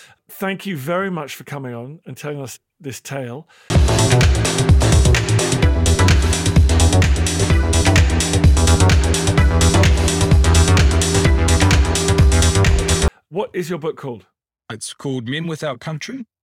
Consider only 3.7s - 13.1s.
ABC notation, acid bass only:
X:1
M:4/4
L:1/16
Q:"Swing 16ths" 1/4=128
K:Em
V:1 name="Acid bass" clef=bass
A,, A,, A,, B,, A,, A,, z C, A,, A,, A,, B,, A,, A,, z C, | E,, E,, E,, F,, E,, E,, z G,, E,, E,, E,, F,, E,, E,, z G,, | E,, E,, E,, F,, E,, E,, z G,, E,, E,, E,, F,, E,, E,, z G,, | E,, E,, E,, F,, E,, E,, z G,, E,, E,, E,, F,, E,, E,, z G,, |
E,, E,, E,, F,, E,, E,, z G,, E,, E,, E,, G,, E,,, B,, E,, D,, |]